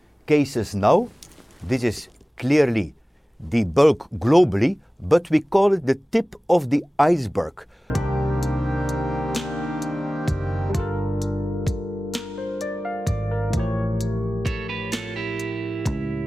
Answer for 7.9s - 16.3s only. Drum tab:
HH |xxxxxx|xxxxxx|xxxxxx|
SD |---o--|---o--|---o--|
BD |o----o|o-o--o|o-o--o|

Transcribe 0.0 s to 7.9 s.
cases now. This is clearly the bulk globally, but we call it the tip of the iceberg.